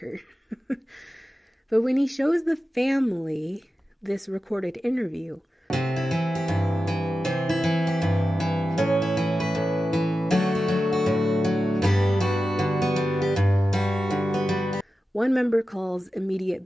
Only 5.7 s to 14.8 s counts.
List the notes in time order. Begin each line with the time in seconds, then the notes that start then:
5.73 C3 C4
5.96 E4
6.11 E3
6.35 G4
6.48 G2
6.87 E3
7.25 C3 C4
7.49 E4
7.64 E3
7.87 G4
8.02 G2
8.40 E3
8.78 A2 C#4
9.02 E4
9.17 E3
9.40 B4
9.55 A2
9.93 E3
10.31 D3 F#3 A3 D4 F#4
10.55 D4
10.68 F#3
10.93 F#4
11.06 A2
11.44 F#3
11.82 G2 G3 B3 D4 G4
12.20 G3 F#4
12.59 D3
12.82 B3
12.96 G3
13.22 G4
13.36 G2
13.73 G3 F#4
14.10 D3
14.34 B3
14.49 G3
14.73 G4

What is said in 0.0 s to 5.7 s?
her. but when he shows the family this recorded interview,